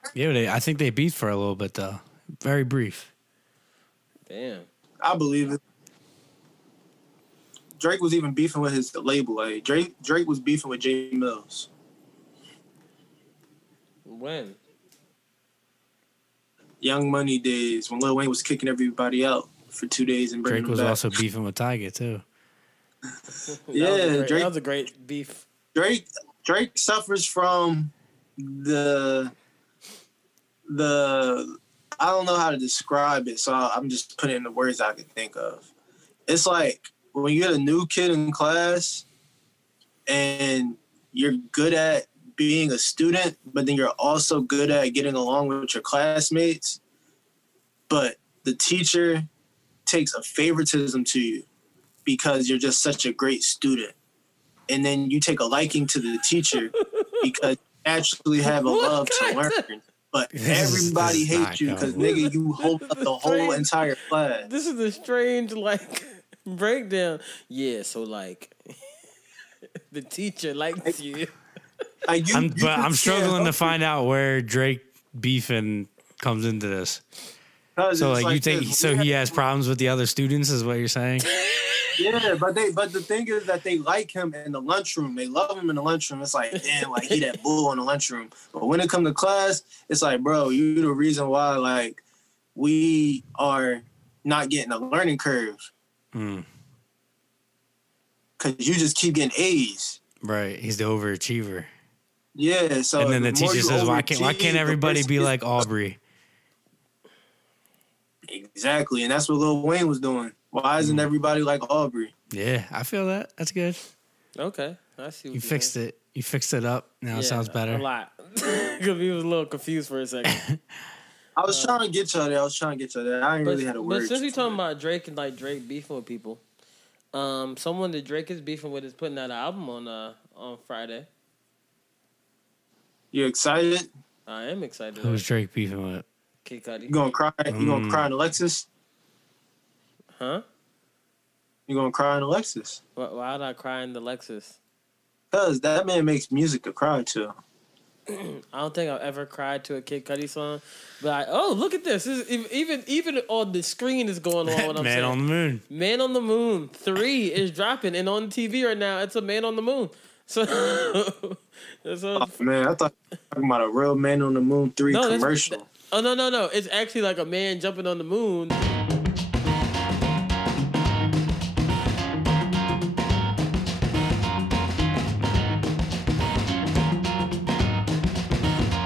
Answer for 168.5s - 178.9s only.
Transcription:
168.50 C#4 F4 A#4, snare, closed hi-hat, high conga
168.61 G#2 F#3 B3 D#4 A#4, kick, snare, closed hi-hat, low conga, shekere
168.88 D#3, muted clean electric guitar stroke, closed hi-hat, high conga, shekere
169.05 F3 F#3, muted clean electric guitar stroke, kick
169.16 muted clean electric guitar stroke, muted fingered electric bass stroke, closed hi-hat, shekere
169.33 B2, muted clean electric guitar stroke, kick, snare, high conga
169.45 D#3 B3 D#4 A#4, muted clean electric guitar stroke, open hi-hat, high conga, low conga, shekere
169.61 G#2, muted clean electric guitar stroke, kick, snare, closed hi-hat, low conga
169.73 F#2 F#3 C#4 F4 A#4, snare, closed hi-hat, shekere
169.89 F#3, muted clean electric guitar stroke, snare, closed hi-hat, high conga
170.01 D#3 F#3 C#4 F4 A#4, kick, snare, closed hi-hat, high conga, shekere
170.17 F#3, muted clean electric guitar stroke, closed hi-hat
170.30 F#3 C#4 F4 A#4, kick, closed hi-hat, shekere
170.45 snare, closed hi-hat, high conga
170.58 C#3, muted clean electric guitar stroke, closed hi-hat, high conga, shekere
170.74 D#3 C#4 F4 A#4, snare
170.85 G#2 F#3 B3 D#4 A#4, muted clean electric guitar stroke, kick, closed hi-hat, low conga, shekere
171.01 D#3
171.13 D#3, muted clean electric guitar stroke, snare, closed hi-hat, high conga, shekere
171.28 F3, muted clean electric guitar stroke, kick, snare, closed hi-hat
171.41 muted clean electric guitar stroke, muted fingered electric bass stroke, closed hi-hat, shekere
171.57 B2 D#3, muted clean electric guitar stroke, kick, snare, closed hi-hat
171.69 F3 F#3 B3 A#4, muted clean electric guitar stroke, open hi-hat, high conga, low conga, shekere
171.84 G#2, muted clean electric guitar stroke, kick, snare
171.97 F#2 F3 C#4 F4, muted clean electric guitar stroke, closed hi-hat, shekere
172.13 D#3, muted clean electric guitar stroke
172.25 D#3 F3 C#4 F4 A#4, kick, snare, closed hi-hat, high conga, shekere
172.41 F3 F#3, muted clean electric guitar stroke, closed hi-hat
172.53 F3 F#3 C#4 F4 A#4, closed hi-hat, shekere
172.68 F3, closed hi-hat, high conga
172.82 F3, muted clean electric guitar stroke, closed hi-hat, shekere
172.97 C#4 F4 A#4, snare, closed hi-hat, high conga
173.09 G#2 F#3 B3 A#4, muted clean electric guitar stroke, kick, closed hi-hat, low conga, shekere
173.38 D#3, muted clean electric guitar stroke, snare, closed hi-hat, high conga, shekere
173.54 F3 F#3, muted clean electric guitar stroke, kick, snare
173.66 muted clean electric guitar stroke, muted fingered electric bass stroke, snare, closed hi-hat, shekere
173.82 B2 F3, muted clean electric guitar stroke, kick, snare, high conga
173.94 D#3 F#3 B3 D#4 A#4, open hi-hat, high conga, low conga, shekere
174.10 G#2 F3, muted clean electric guitar stroke, kick, snare, closed hi-hat
174.22 F#2 F#3 F4 A#4, muted clean electric guitar stroke, closed hi-hat, shekere
174.38 F#3, muted clean electric guitar stroke, closed hi-hat
174.51 F2 F#3 C#4 F4 A#4, kick, snare, closed hi-hat, high conga, shekere
174.66 muted clean electric guitar stroke, snare, closed hi-hat
174.78 F#2 D#3 F#3 C#4 F4, muted clean electric guitar stroke, kick, closed hi-hat, shekere
174.94 snare, closed hi-hat, high conga
175.06 G#2, muted clean electric guitar stroke, closed hi-hat, high conga, shekere
175.22 C#4 A#4, muted clean electric guitar stroke, snare, high conga
175.33 G#2 F#3 B3 D#4 A#4, kick, closed hi-hat, low conga, shekere
175.50 D#3
175.63 D#3, muted clean electric guitar stroke, snare, closed hi-hat, high conga, shekere
175.79 F3, muted clean electric guitar stroke, kick, snare, closed hi-hat
175.90 muted fingered electric bass stroke, muted clean electric guitar stroke, snare, closed hi-hat, shekere
176.07 B2 D#3, muted clean electric guitar stroke, kick, snare, closed hi-hat
176.19 F#3 B3 D#4 A#4, muted clean electric guitar stroke, open hi-hat, high conga, low conga, shekere
176.36 G#2, muted clean electric guitar stroke, kick, snare
176.47 F#2 F#3 C#4 F4, muted clean electric guitar stroke, closed hi-hat, shekere
176.63 D#3, muted clean electric guitar stroke, snare
176.75 D#3 F#3 C#4 F4 A#4, kick, snare, closed hi-hat, high conga, shekere
176.91 F3 F#3, muted clean electric guitar stroke, closed hi-hat
177.04 F#3 F4 A#4, closed hi-hat, shekere
177.19 F3, closed hi-hat, high conga
177.31 F3, muted clean electric guitar stroke, closed hi-hat, high conga, shekere
177.47 C#4 F4 A#4, snare, closed hi-hat, high conga
177.59 G#2 F#3 B3 D#4 A#4, kick, closed hi-hat, low conga, shekere
177.87 D#3, muted clean electric guitar stroke, snare, closed hi-hat, high conga, shekere
178.03 F3 F#3, muted clean electric guitar stroke, kick, snare
178.14 muted clean electric guitar stroke, muted fingered electric bass stroke, snare, closed hi-hat, shekere
178.30 B2 F3, muted clean electric guitar stroke, kick, snare, high conga
178.43 D#3 F#3 B3 D#4 A#4, open hi-hat, high conga, low conga, shekere
178.59 G#2 F3, muted clean electric guitar stroke, kick, snare, closed hi-hat, low conga
178.71 F#2 F3 C#4 F4 A#4, closed hi-hat, shekere

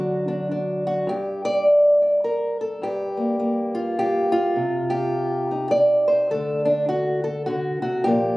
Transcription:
Already playing: D3 F#3 D4 F#4
0.28 D4
0.51 D4
0.87 F#4
1.07 G2 G4
1.45 D5
2.02 D5
2.24 A#4
2.61 A4
2.82 G2 G4
3.17 A#3
3.40 A#3
3.75 F4
3.99 G4
4.32 F4
4.56 C3
4.90 G4
5.51 D#4
5.71 D5
6.08 C5
6.31 D3 A3 D4 A4
6.65 D4
6.89 F#4
7.24 A4
7.46 D3 F#4
7.82 C3 F#4
8.04 A#2 F3 A#3 G4
8.08 F4

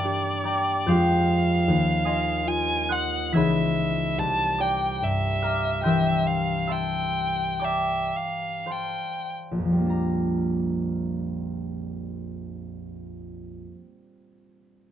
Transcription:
Already playing: G2 A#3 A#4 D5 E5 G5 A#5 D6 G6
0.04 D4 G4
0.44 D5 G5 A#5 D6
0.86 F2 G#3 C4 F4 F5 G5 C6 D#6 G6
0.91 G4
1.68 D#2
2.05 D#5 G#5 C6 D#6
2.46 F4 G#5
2.89 F#5 C6 D#6 F#6
3.32 C#2 E3 D#4 G#4 E5 E6 G#6 B6
3.37 B5
4.18 C2 A5
4.58 D5 G5 A#5 D6
5.02 G2 E5
5.42 F5 A#5 D6 F6
5.81 E3 G5 C6 G6
5.85 D4 G4 A#4 E5 E6
6.27 F5
6.67 E5 A5 C6 E6
6.72 G5
7.59 D5 G5 A#5 D6
7.64 E5
8.16 F5
8.66 C5 F5 C6
8.70 G5 A5
9.51 A#1
9.59 F2
9.65 F3
9.72 G3
9.78 A#3
9.85 D4
9.90 A#5

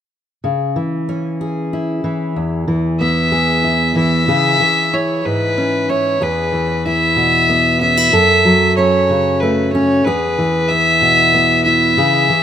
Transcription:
0.44 C#3
0.76 E3
1.09 C#4
1.41 G#4
1.73 E4
2.04 E3
2.36 E2
2.68 E3
3.00 B3 E5
3.32 G#4
3.64 E4
3.96 E3 E5
4.28 C#3 G#4
4.60 E3
4.93 E4 C#5
5.25 G#2 B4
5.58 C#4
5.89 E4 C#5
6.21 E2 G#4 B4
6.52 E3
6.86 E4 E5
7.16 B2
7.49 B3
7.81 C#4 E5
7.97 E4
8.13 F#2 A4
8.45 F#3
8.76 C#4 C#5
9.10 C#3
9.40 A3 B4
9.73 C#4 C#5
10.05 E2 G#4 B4
10.38 E3
10.69 E4 E5
11.01 B2
11.34 B3
11.64 E4 E5
11.97 C#3 G#4
12.29 E3

